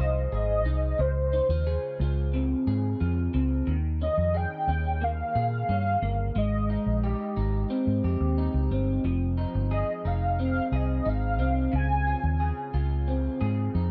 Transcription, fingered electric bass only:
0.00 C2
0.32 G#1
0.66 C2
0.99 C#2
1.49 D#2
2.00 C#2
2.67 G#2
3.01 F2
3.34 C#2
3.67 D#2
4.18 F2
4.67 D#2
5.35 A#2
5.69 G2
6.02 G1
6.36 G#1
6.86 A#1
7.37 G#1
7.87 G#2
8.04 F2
8.21 D#2
8.54 C#2
8.71 G1
9.04 F1
9.55 G1
10.05 F1
10.72 C2
11.06 G#1
11.40 C2
11.73 C#2
12.24 D#2
12.74 C#2
13.41 G#2
13.75 F2

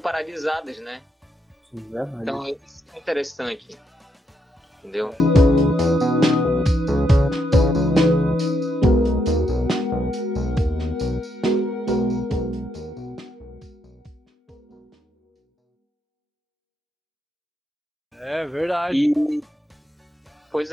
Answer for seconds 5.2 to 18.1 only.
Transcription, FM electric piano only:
Already playing: E3 C#4 D#4 B4
5.34 E3 C#4 D#4 B4
7.52 E3 C#4 D#4 B4
7.95 E3 C#4 D#4 B4
8.82 G#3 B3 F#4 A#4
11.44 G#3 B3 F#4 A#4
11.87 G#3 B3 F#4 A#4
12.30 G#3 B3 F#4 A#4
14.48 G#3 B3 F#4 A#4
14.69 G#3 B3 F#4 A#4

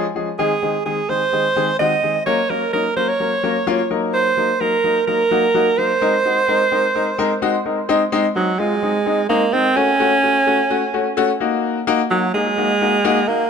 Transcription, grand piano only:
Already playing: G#5
0.15 F3 G#3 C#4 G#4
0.39 D#3 G#3 C4 G#4
0.62 D#3 G#3 C4 G#4
0.86 D#3 G#3 C4 G#4
1.09 D#3 G#3 C4 G#4
1.33 D#3 G#3 C4 G#4
1.56 D#3 G#3 C4 G#4
1.80 D#3 G#3 C4 F#4
2.03 D#3 G#3 C4 G#4
2.26 F#3 A#3 C#4 A#4
2.50 F#3 A#3 C#4 A#4
2.73 F#3 A#3 C#4 D#4
2.97 F#3 A#3 C#4 A#4
3.20 F#3 A#3 C#4 A#4
3.43 F#3 A#3 C#4 A#4
3.67 F#3 A#3 C#4 F4
3.90 F#3 A#3 D#4 A#4
4.37 F#3 A#3 D#4 A#4
4.61 F#3 A#3 D#4 A#4
4.84 F#3 A#3 D#4 A#4
5.08 F#3 A#3 D#4 A#4
5.31 F#3 A#3 D#4 F#4
5.54 F#3 A#3 D#4 F#4
5.78 F#3 A#3 D#4 A#4
6.01 G#3 C4 D#4 A#4
6.25 G#3 C4 D#4 F#4
6.48 G#3 C4 D#4 A#4
6.72 G#3 C4 D#4 A#4
6.95 G#3 C4 D#4 A#4
7.18 G#3 C4 D#4 A#4
7.42 G#3 C4 D#4 F#4
7.65 G#3 C4 D#4 A#4
7.89 G#3 C4 D#4
8.12 G#3 C4 D#4
8.36 G#3 C4 D#4
8.59 G#3 C4 F4
8.83 G#3 C4 D#4
9.06 G#3 C4 D#4
9.29 G#3 C4 D#4
9.53 G#3 C4 D#4
9.76 A3 C#4 F#4
10.00 A3 C#4 F#4
10.23 A3 C#4 F#4
10.47 A3 C#4 F#4
10.70 A3 C#4 F#4
10.94 A3 C#4 F#4
11.17 A3 C#4 F#4
11.40 A#3 D#4 F#4
11.87 A#3 D#4 F#4
12.11 A#3 D#4 F#4
12.34 A#3 D#4 G#4
12.58 A#3 D#4 F#4
12.81 A#3 D#4 F#4
13.05 A#3 D#4 F#4
13.28 A#3 D#4 F#4

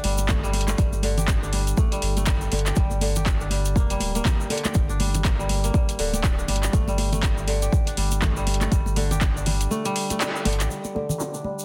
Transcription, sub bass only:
0.04 G1
0.78 G1
2.02 G1
2.52 G1
2.77 G1
3.76 F1
4.01 D1
4.75 G1
5.99 D1
6.49 G1
6.73 G1
7.97 G1
8.72 G1
10.45 G1
10.60 A1

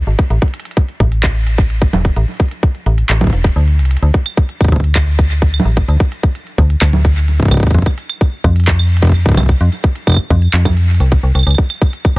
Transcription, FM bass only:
0.07 G#1
0.30 A1
1.00 A1
1.93 E1
2.17 A1
2.86 A1
3.10 A1
3.33 E1
3.56 D2
3.79 C2
4.03 D2
4.72 D2
5.65 A1
5.88 D2
6.58 D2
6.82 D2
7.51 C2
7.74 F2
8.44 F2
9.37 C2
9.61 F2
10.30 F2
10.54 F2
11.00 C2
11.23 C2
11.35 C2
11.47 C#2

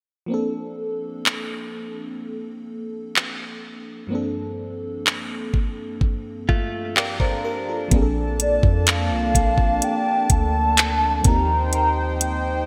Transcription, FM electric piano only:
0.26 F3 A#3 C4
0.32 D4 A4
4.07 G2 F3 A#3
4.12 C4 D4 A4
6.96 A#4 D5 F5
7.21 A4 C5
7.45 G4 A#4 A#5
7.69 F4 A4
7.88 F3 A#3 C4
7.94 D4 G#4
8.02 A4
11.22 F3 A#3 C4
11.27 D#4 G4

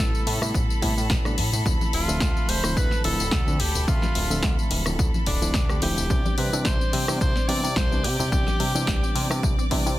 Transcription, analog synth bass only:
0.00 A1
0.27 A2
0.42 A2
0.54 A1
0.82 A2
0.97 A2
1.10 A1
1.38 A2
1.53 A2
1.66 D2
1.93 D1
2.08 D1
2.21 D2
2.49 D1
2.64 D1
2.77 D2
3.05 D1
3.20 D1
3.32 D2
3.60 D1
3.75 D1
3.88 D2
4.16 D1
4.31 D1
4.44 D2
4.71 D1
4.86 D1
4.99 D2
5.27 D1
5.42 D1
5.55 D2
5.82 D1
5.97 D1
6.10 C2
6.38 C3
6.53 C3
6.66 C2
6.93 C3
7.08 C3
7.21 C2
7.48 C3
7.63 C3
7.77 C2
8.04 C3
8.19 C3
8.32 C2
8.60 C3
8.75 C3
8.88 C2
9.15 C3
9.30 C3
9.43 C2
9.71 C3
9.86 C3

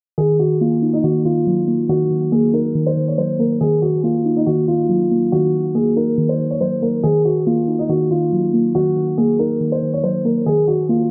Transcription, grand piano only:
0.18 G#4
0.39 F#4
0.61 F4
0.93 D#4
1.04 F#4
1.25 F4
1.89 F#4
2.32 G#4
2.54 A#4
2.87 C5
3.08 C#5
3.18 C5
3.39 A#4
3.61 G#4
3.82 F#4
4.04 F4
4.37 D#4
4.47 F#4
4.68 F4
5.32 F#4
5.75 G#4
5.97 A#4
6.29 C5
6.50 C#5
6.61 C5
6.82 A#4
7.03 G#4
7.25 F#4
7.47 F4
7.79 D#4
7.89 F#4
8.11 F4
8.75 F#4
9.18 G#4
9.39 A#4
9.72 C5
9.93 C#5
10.04 C5
10.25 A#4
10.46 G#4
10.68 F#4
10.89 F4

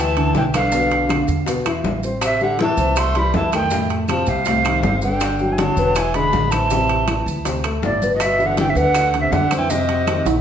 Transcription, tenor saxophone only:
0.00 E3
0.36 E3
0.56 D3
2.23 C3
2.41 D3
2.60 E3
2.98 A3
3.16 G3
3.36 E3
3.54 D#3
4.10 F3
4.29 C3
5.03 D3
5.52 E3
5.59 F#3
5.96 E3
6.15 G#3
6.51 E3
7.84 A2
8.14 B2
8.20 B2
8.45 D3
8.59 E3
8.69 C3
8.77 D3
9.20 C3
9.33 D3
9.57 E3
9.70 C3

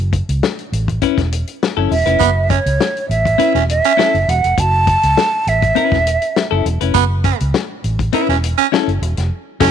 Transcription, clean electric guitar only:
1.02 C#4 E4 B4
1.77 C#4 E4 A4
2.06 C#4 E4 B4
3.38 C#4 E4 B4
3.97 C#4 E4 A4
5.75 C#4 E4 B4
6.51 C#4 E4 A4
6.81 C#4 E4 B4
8.13 C#4 E4 B4
8.72 C#4 E4 A4
9.60 C#4 E4 A4

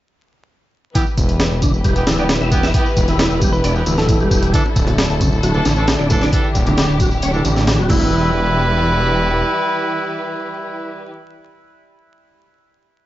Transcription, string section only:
0.95 E3 E4 G4 B4
4.53 D3 D4 A4
6.33 G4
7.89 E3 E4 G4 B4

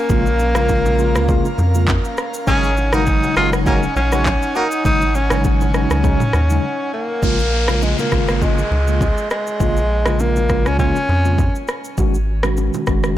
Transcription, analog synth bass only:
0.10 A#1
1.15 C#2
1.58 F2
2.47 G#1
3.37 F#1
3.96 A#1
4.85 G#1
5.91 C#2
6.34 D#2
7.23 A#1
8.12 G#1
8.71 C#2
9.60 A#1
10.66 C#2
11.09 F2
11.98 G#1
12.87 F#1

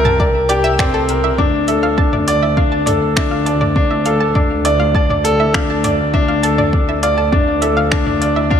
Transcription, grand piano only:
Already playing: C4 G4 A#4
0.20 A#4
0.49 G4
0.79 C4
1.10 A#4
1.39 D4
1.69 A4
1.98 D4
2.28 D5
2.57 D4
2.87 A4
3.16 D4
3.46 D5
3.76 D4
4.06 A4
4.35 D4
4.65 D5
4.95 D5
5.24 A4
5.54 D4
5.84 D5
6.14 D4
6.43 A4
6.74 D4
7.03 D5
7.32 D4
7.62 A4
7.92 D4
8.21 D5
8.50 D4

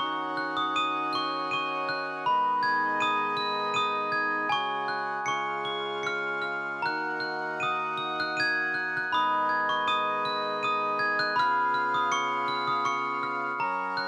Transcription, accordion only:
Already playing: C#4
0.00 D#3 F#4
2.26 G#3 B3 D#4
4.51 C#3 G#3 F#4
5.28 F4
6.84 D#3 A#3 F#4
9.14 G#3 B3 D#4
11.39 C#3 F4
13.60 F#3 C#4 A#4

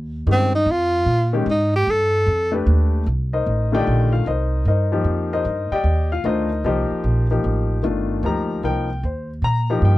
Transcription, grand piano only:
0.27 D#3 G#3 C#4 G4
1.33 D#3 G#3 C#4 G4
2.52 A3 D4 G4 B4
3.33 D#4 A#4 C5 D#5
3.72 D3 D#3 A3 F4 G4 D5 D#5 G5
4.13 F4 F5
4.27 D#4 A#4 C5 D#5
4.68 D#4 A#4 C5 D#5
4.92 F3 A#3 D#4 G4
5.33 D#4 A#4 C5 D#5
5.72 G4 D5 D#5 G5
6.12 F4 F5
6.25 D#3 A3 D4 D#4 F4 A#4 C5 D#5
6.65 F3 A#3 D#4 G4 A#4 C5 D#5
7.31 F3 A#3 D#4 G4
7.83 D#3 A3 D4 F4
8.24 F3 A#3 D#4 G4 A#5
8.63 F3 A#3 D#4 A#4 G5
9.05 C5
9.44 A#5
9.70 F3 A#3 D#4 G4
9.85 G5

